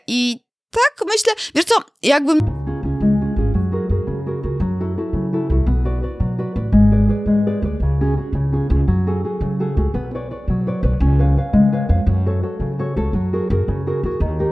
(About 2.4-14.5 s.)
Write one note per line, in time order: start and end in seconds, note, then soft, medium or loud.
2.47 2.70 C#2 medium
2.47 2.83 C#3 medium
2.67 2.83 C#4 medium
2.67 2.83 F4 soft
2.67 2.84 G#4 medium
2.83 2.94 C#2 medium
2.83 3.13 C#4 soft
2.83 3.13 F4 soft
2.83 3.13 G#4 soft
3.00 3.24 C#2 medium
3.00 3.36 G#3 medium
3.21 3.36 C#4 medium
3.21 3.37 F4 soft
3.21 3.37 G#4 medium
3.36 3.48 G#1 medium
3.36 3.51 C#4 soft
3.36 3.52 F4 soft
3.36 3.52 G#4 soft
3.54 3.77 F#2 medium
3.54 3.89 F#3 medium
3.72 3.89 F#4 soft
3.72 3.89 G#4 soft
3.72 3.90 A#4 soft
3.89 4.01 F#2 medium
3.89 4.19 F#4 soft
3.89 4.19 G#4 soft
3.89 4.20 A#4 soft
4.07 4.31 F#2 medium
4.07 4.42 C#3 medium
4.26 4.42 F#4 soft
4.26 4.42 G#4 soft
4.26 4.43 A#4 medium
4.43 4.55 C#2 medium
4.43 4.57 F#4 soft
4.43 4.58 G#4 soft
4.43 4.58 A#4 soft
4.60 4.95 F#2 medium
4.60 4.96 F#3 medium
4.80 4.96 E4 soft
4.80 4.97 F#4 soft
4.80 4.96 A4 medium
4.98 5.26 E4 soft
4.98 5.26 F#4 soft
4.98 5.26 A4 soft
5.13 5.49 C#3 medium
5.13 5.37 F#3 medium
5.33 5.50 E4 medium
5.33 5.50 F#4 soft
5.33 5.50 A4 medium
5.50 5.61 C2 medium
5.50 5.65 E4 soft
5.50 5.65 F#4 soft
5.50 5.65 A4 soft
5.66 6.01 B1 medium
5.66 6.02 B3 medium
5.85 6.01 F#4 medium
5.85 6.02 B4 soft
5.85 6.02 D5 medium
6.02 6.32 F#4 soft
6.02 6.32 B4 soft
6.02 6.32 D5 soft
6.20 6.44 B2 medium
6.20 6.55 F#3 medium
6.38 6.55 F#4 medium
6.38 6.55 B4 medium
6.38 6.56 D5 medium
6.56 6.67 A1 medium
6.56 6.70 F#4 soft
6.56 6.70 B4 soft
6.56 6.71 D5 soft
6.72 7.07 G#1 medium
6.72 7.08 G#3 medium
6.92 7.08 G#4 soft
6.92 7.09 B4 soft
6.92 7.09 D5 medium
7.09 7.38 G#4 medium
7.09 7.39 B4 soft
7.09 7.39 D5 soft
7.26 7.49 G#2 medium
7.26 7.62 G#3 medium
7.47 7.63 G#4 soft
7.47 7.63 B4 medium
7.47 7.64 D5 medium
7.62 7.74 D2 medium
7.62 7.77 G#4 soft
7.62 7.78 B4 soft
7.62 7.78 D5 soft
7.80 8.15 C#2 medium
7.80 8.16 C#3 medium
8.01 8.17 C#4 medium
8.01 8.16 F#4 soft
8.01 8.17 G#4 medium
8.17 8.31 C#4 soft
8.17 8.31 F#4 soft
8.17 8.31 G#4 soft
8.33 8.57 C#2 medium
8.33 8.69 C#3 medium
8.52 8.69 C#4 soft
8.52 8.69 F4 soft
8.52 8.70 G#4 medium
8.70 8.81 C#2 loud
8.70 8.84 C#4 soft
8.70 8.84 F4 soft
8.70 8.85 G#4 medium
8.88 9.22 F#2 medium
8.88 9.23 F#3 medium
9.07 9.23 F#4 medium
9.07 9.24 G#4 soft
9.07 9.24 A4 medium
9.24 9.53 F#4 soft
9.24 9.53 G#4 soft
9.24 9.53 A4 soft
9.41 9.76 C#3 medium
9.41 9.64 F#3 medium
9.60 9.76 F#4 medium
9.60 9.76 G#4 medium
9.60 9.77 A4 medium
9.77 9.88 C#2 medium
9.77 9.91 F#4 soft
9.77 9.91 G#4 soft
9.77 9.92 A4 medium
9.94 10.29 B1 medium
9.94 10.14 B3 medium
10.15 10.30 B4 soft
10.15 10.30 C#5 soft
10.15 10.30 D5 medium
10.31 10.59 B4 soft
10.31 10.60 C#5 soft
10.31 10.59 D5 medium
10.48 10.71 B2 medium
10.48 10.83 F#3 medium
10.67 10.82 B4 medium
10.67 10.83 C#5 medium
10.67 10.83 D5 medium
10.83 10.94 B1 loud
10.83 10.97 B4 medium
10.83 10.98 C#5 soft
10.83 10.98 D5 medium
11.00 11.35 C#2 loud
11.00 11.36 C#4 medium
11.19 11.36 B4 soft
11.19 11.37 C#5 medium
11.19 11.37 F5 medium
11.37 11.66 B4 soft
11.37 11.66 C#5 soft
11.37 11.66 F5 medium
11.53 11.77 C#3 medium
11.53 11.88 G#3 medium
11.72 11.88 B4 medium
11.72 11.88 C#5 medium
11.72 11.89 F5 medium
11.89 12.01 F2 medium
11.89 12.03 B4 soft
11.89 12.03 C#5 soft
11.89 12.04 F5 soft
12.07 12.41 F#2 loud
12.07 12.43 F#3 medium
12.26 12.42 F#4 medium
12.26 12.42 A4 soft
12.26 12.42 C#5 medium
12.43 12.72 F#4 medium
12.43 12.72 A4 soft
12.43 12.72 C#5 soft
12.60 12.96 C#3 medium
12.60 12.83 F#3 medium
12.79 12.95 F#4 medium
12.79 12.96 A4 soft
12.79 12.96 C#5 medium
12.96 13.08 C#2 medium
12.96 13.10 F#4 soft
12.96 13.13 A4 medium
12.96 13.11 C#5 soft
13.13 13.37 F#2 medium
13.13 13.49 F#3 medium
13.33 13.50 F#4 medium
13.33 13.50 G#4 soft
13.33 13.51 A#4 medium
13.50 13.61 F#2 loud
13.50 13.80 F#4 soft
13.50 13.80 G#4 soft
13.50 13.80 A#4 medium
13.68 13.91 F#2 medium
13.68 14.03 C#3 medium
13.87 14.04 F#4 medium
13.87 14.04 G#4 soft
13.87 14.04 A#4 medium
14.03 14.15 E2 medium
14.03 14.18 F#4 medium
14.03 14.18 G#4 soft
14.03 14.19 A#4 medium
14.20 14.44 D#2 loud
14.20 14.51 D#3 medium
14.39 14.51 D#4 medium
14.39 14.51 G4 medium
14.39 14.51 A#4 medium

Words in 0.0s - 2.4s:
I tak, myślę, wiesz co, jakbym